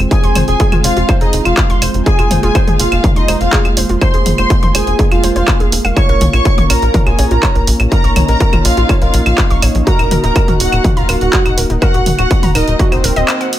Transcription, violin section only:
0.11 0.40 G#5 loud
0.48 0.77 G#5 loud
0.84 1.13 F5 loud
1.21 1.40 D#5 medium
1.46 1.75 F5 medium
2.06 2.36 G#5 loud
2.43 2.72 G#5 loud
2.80 3.09 F5 loud
3.16 3.36 D#5 medium
3.41 3.70 F5 loud
4.02 4.31 C6 medium
4.38 4.67 C6 loud
4.75 5.04 G#5 loud
5.12 5.31 F5 medium
5.36 5.65 F5 medium
5.97 6.26 C#6 loud
6.33 6.62 C#6 loud
6.70 6.99 A#5 loud
7.07 7.26 G#5 medium
7.31 7.60 A#5 medium
7.92 8.21 A#5 loud
8.28 8.58 A#5 loud
8.65 8.94 F5 loud
9.02 9.21 F5 medium
9.26 9.55 F5 medium
9.87 10.16 A#5 loud
10.24 10.53 A#5 loud
10.60 10.89 F#5 loud
10.97 11.16 F5 medium
11.21 11.50 F#5 medium
11.82 12.11 F#5 loud
12.19 12.48 F#5 loud
12.55 12.84 D#5 loud
12.92 13.11 C5 medium
13.16 13.45 C5 loud

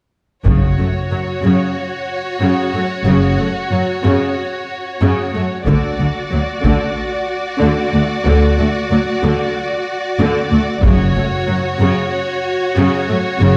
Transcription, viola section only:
0.46 0.76 C#3 soft
0.78 0.86 A3 soft
1.11 1.19 F#3 soft
1.43 1.73 C#3 soft
2.41 2.72 C#3 soft
2.74 2.82 A3 soft
3.07 3.37 C#3 soft
3.39 3.47 A3 soft
3.72 3.80 F#3 soft
4.04 4.34 C#3 soft
5.01 5.32 C#3 medium
5.34 5.42 A3 soft
5.66 5.96 D3 soft
5.99 6.07 A3 soft
6.31 6.39 F#3 soft
6.63 6.94 D3 medium
7.60 7.91 D3 soft
7.93 8.01 A3 soft
8.25 8.56 D3 medium
8.58 8.66 A3 soft
8.91 8.99 F#3 soft
9.23 9.53 D3 medium
10.20 10.50 D3 medium
10.52 10.60 A3 soft
10.84 11.14 C#3 medium
11.15 11.23 A3 soft
11.48 11.56 F#3 soft
11.80 12.10 C#3 medium
12.76 13.07 C#3 medium
13.08 13.16 A3 soft
13.40 13.57 C#3 medium

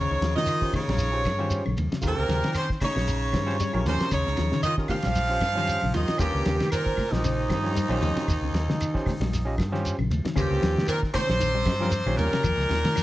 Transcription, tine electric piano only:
0.62 0.80 C#4 medium
0.62 0.80 F4 medium
0.62 0.80 G4 medium
0.62 0.80 C5 medium
1.12 1.21 C#4 medium
1.12 1.22 F4 medium
1.12 1.22 G4 medium
1.12 1.22 C5 medium
1.39 1.62 C#4 loud
1.39 1.63 F4 medium
1.39 1.62 G4 loud
1.39 1.63 C5 loud
2.01 2.41 C#3 medium
2.01 2.41 F4 medium
2.01 2.41 G4 medium
2.01 2.42 A#4 medium
3.33 3.38 G4 medium
3.33 3.39 C5 loud
3.46 3.55 C#4 loud
3.46 3.56 F4 medium
3.46 3.56 G4 medium
3.46 3.56 C5 loud
3.73 4.09 C#4 medium
3.73 4.09 F4 medium
3.73 4.10 G4 medium
3.73 4.10 A#4 medium
4.78 4.96 C#4 medium
4.78 4.96 F4 medium
4.78 4.96 G4 medium
4.78 4.96 A#4 medium
5.29 5.38 C#4 medium
5.29 5.38 F4 medium
5.29 5.39 G4 medium
5.29 5.39 C5 medium
5.55 5.79 C#4 loud
5.55 5.79 F4 loud
5.55 5.80 G4 medium
5.55 5.80 C5 loud
6.18 6.57 C#4 medium
6.18 6.57 F4 medium
6.18 6.58 G4 medium
6.18 6.58 A#4 loud
7.49 7.55 G4 medium
7.49 7.55 C5 medium
7.63 7.72 C#4 medium
7.63 7.72 F4 medium
7.63 7.73 G4 medium
7.63 7.73 C#5 medium
7.89 8.26 C#4 loud
7.89 8.26 F4 medium
7.89 8.26 G4 medium
7.89 8.26 C5 loud
8.94 9.12 C#4 medium
8.94 9.12 F4 medium
8.94 9.12 G4 medium
8.94 9.13 C5 medium
9.45 9.54 C#4 loud
9.45 9.55 F4 medium
9.45 9.55 G4 medium
9.45 9.55 D#5 loud
9.72 9.95 C#4 loud
9.72 9.95 F4 medium
9.72 9.96 G4 loud
9.72 9.96 C5 loud
10.36 10.74 C#4 medium
10.36 10.74 F4 medium
10.36 10.75 G4 medium
10.36 10.75 C5 loud
11.66 11.72 G4 medium
11.66 11.73 D#5 loud
11.81 11.89 C#4 loud
11.81 11.89 F4 loud
11.81 11.90 G4 loud
11.81 11.90 A#4 loud
12.06 12.42 C#4 medium
12.06 12.42 F4 medium
12.06 12.43 G4 medium
12.06 12.43 C#5 medium

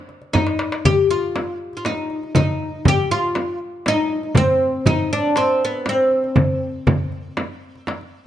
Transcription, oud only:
0.33 0.85 D#4 medium
0.85 1.10 G4 medium
1.11 1.57 F4 medium
1.77 1.84 F4 soft
1.86 2.32 D#4 medium
2.36 2.87 D#4 medium
2.88 3.10 G4 medium
3.11 3.57 F4 medium
3.88 4.38 D#4 medium
4.37 4.88 C4 medium
4.87 5.12 D#4 medium
5.13 5.36 D4 medium
5.37 5.62 C4 medium
5.65 5.89 B3 medium
5.89 8.26 C4 medium

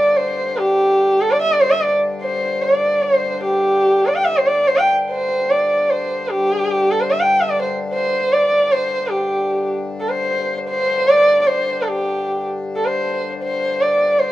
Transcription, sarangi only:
0.00 0.18 D5 medium
0.17 0.60 C5 medium
0.59 1.22 G4 medium
1.21 1.32 A4 medium
1.31 1.41 D5 medium
1.41 1.53 E5 medium
1.52 1.62 D5 medium
1.61 1.72 C5 medium
1.71 1.83 E5 medium
1.82 1.92 D5 medium
2.22 2.64 C5 medium
2.63 3.04 D5 medium
3.02 3.44 C5 medium
3.44 4.08 G4 medium
4.07 4.18 D5 medium
4.16 4.27 G5 medium
4.26 4.39 E5 medium
4.37 4.49 C5 medium
4.47 4.69 D5 medium
4.68 4.79 C5 medium
4.77 4.88 G5 medium
5.11 5.52 C5 medium
5.51 5.92 D5 medium
5.90 6.32 C5 medium
6.31 6.93 G4 medium
6.91 7.02 A4 medium
7.01 7.13 C5 medium
7.12 7.22 E5 medium
7.21 7.42 G5 medium
7.41 7.53 E5 medium
7.51 7.61 D5 medium
7.61 7.71 C5 medium
7.93 8.34 C5 medium
8.33 8.73 D5 medium
8.71 9.12 C5 medium
9.10 9.70 G4 medium
10.00 10.11 A4 medium
10.09 10.59 C5 medium
10.69 11.10 C5 loud
11.09 11.41 D5 loud
11.42 11.49 D5 medium
11.47 11.83 C5 medium
11.82 11.90 A4 medium
11.88 12.46 G4 medium
12.76 12.87 A4 medium
12.85 13.33 C5 medium
13.44 13.82 C5 medium
13.81 14.21 D5 medium
14.19 14.31 C5 medium

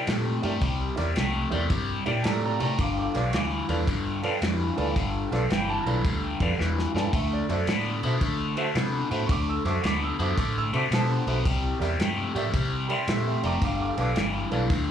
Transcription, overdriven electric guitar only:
0.07 0.40 C3 medium
0.07 0.40 A3 loud
0.43 0.60 C3 medium
0.43 0.60 A3 medium
0.62 0.94 C3 medium
0.62 0.95 G3 medium
0.98 1.14 C3 medium
0.98 1.14 G3 medium
1.15 1.48 C3 medium
1.15 1.48 A3 medium
1.52 1.68 C3 medium
1.52 1.69 A3 medium
1.70 2.03 C3 medium
1.70 2.03 G3 loud
2.06 2.23 C3 medium
2.06 2.23 G3 medium
2.24 2.57 C3 medium
2.24 2.57 A3 loud
2.60 2.77 C3 medium
2.60 2.77 A3 medium
2.78 3.11 G2 medium
2.78 3.11 D3 medium
3.14 3.31 G2 medium
3.14 3.31 D3 medium
3.33 3.65 G2 medium
3.33 3.66 E3 medium
3.69 3.85 G2 medium
3.69 3.86 E3 medium
3.88 4.20 G2 medium
3.88 4.20 D3 medium
4.24 4.40 G2 medium
4.24 4.40 D3 medium
4.42 4.74 G2 loud
4.42 4.74 E3 loud
4.78 4.94 G2 medium
4.78 4.95 E3 medium
4.96 5.28 G2 medium
4.96 5.29 D3 medium
5.32 5.49 G2 medium
5.32 5.49 D3 medium
5.51 5.83 G2 medium
5.51 5.83 E3 loud
5.86 6.03 G2 medium
5.86 6.03 E3 medium
6.05 6.37 G2 medium
6.05 6.37 D3 loud
6.40 6.57 G2 medium
6.40 6.57 D3 medium
6.59 6.91 G2 medium
6.59 6.91 E3 loud
6.95 7.11 G2 medium
6.95 7.11 E3 medium
7.13 7.45 D3 medium
7.13 7.45 A3 medium
7.49 7.65 D3 medium
7.49 7.66 A3 medium
7.68 8.00 D3 medium
7.68 8.00 B3 medium
8.03 8.20 D3 medium
8.03 8.20 B3 medium
8.22 8.54 D3 medium
8.22 8.54 A3 medium
8.57 8.74 D3 medium
8.57 8.74 A3 medium
8.75 9.08 D3 medium
8.75 9.08 B3 loud
9.11 9.27 D3 medium
9.11 9.28 B3 loud
9.29 9.62 D3 medium
9.29 9.62 A3 medium
9.65 9.82 D3 medium
9.65 9.82 A3 medium
9.83 10.16 D3 medium
9.83 10.16 B3 loud
10.19 10.36 D3 medium
10.19 10.36 B3 medium
10.37 10.70 D3 medium
10.37 10.70 A3 medium
10.73 10.90 D3 medium
10.73 10.90 A3 medium
10.91 11.24 D3 loud
10.91 11.24 B3 loud
11.27 11.44 D3 medium
11.27 11.44 B3 medium
11.45 11.78 C3 medium
11.45 11.78 G3 loud
11.82 11.98 C3 medium
11.82 11.98 G3 medium
12.00 12.32 C3 medium
12.00 12.32 A3 medium
12.35 12.52 C3 medium
12.35 12.52 A3 medium
12.54 12.86 C3 medium
12.54 12.87 G3 medium
12.90 13.06 C3 medium
12.90 13.06 G3 medium
13.08 13.40 C3 loud
13.08 13.41 A3 loud
13.44 13.60 C3 medium
13.44 13.61 A3 loud
13.62 13.94 G2 medium
13.62 13.95 D3 medium
13.98 14.14 G2 medium
13.98 14.15 D3 medium
14.16 14.48 G2 medium
14.16 14.49 E3 medium
14.52 14.69 G2 medium
14.52 14.69 E3 medium
14.70 14.90 G2 loud
14.70 14.90 D3 loud

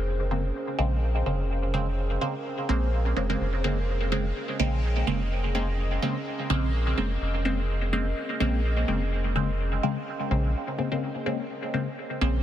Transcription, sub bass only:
0.00 0.52 F1 loud
0.79 1.23 A#1 loud
1.26 2.18 F1 medium
2.69 3.13 A#1 loud
3.17 3.36 F1 medium
3.40 4.32 F1 loud
4.60 5.04 A#1 loud
5.07 5.99 F1 medium
6.50 6.94 A#1 loud
6.98 7.17 F1 medium
7.21 8.13 F1 loud
8.41 8.85 A#1 medium
8.88 9.80 F1 medium
10.31 10.55 A#1 loud
12.21 12.42 A#1 loud

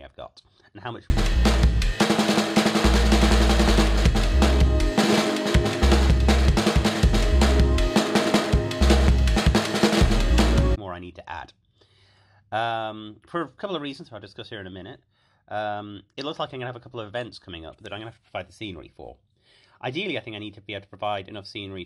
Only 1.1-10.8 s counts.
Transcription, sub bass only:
1.10 1.34 D#1 loud
1.35 1.80 A#1 loud
1.81 1.90 D#1 medium
2.84 3.29 A#1 medium
3.31 3.67 A#1 medium
3.68 4.04 G#1 loud
4.05 4.32 F1 loud
4.33 4.78 C2 medium
4.80 4.88 F1 medium
5.82 6.50 C2 medium
6.48 6.56 F1 loud
7.03 7.30 F1 loud
7.31 7.77 C2 medium
7.78 7.86 F1 loud
8.80 9.28 C2 medium
9.27 9.35 G#1 loud
10.01 10.28 D#1 loud
10.29 10.75 A#1 loud

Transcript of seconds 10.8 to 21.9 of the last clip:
more I need to add. Um, for a couple of reasons I'll discuss here in a minute. Um, it looks like I'm going to have a couple of events coming up that I'm going to have to provide the scenery for. Ideally, I think I need to be able to provide enough scenery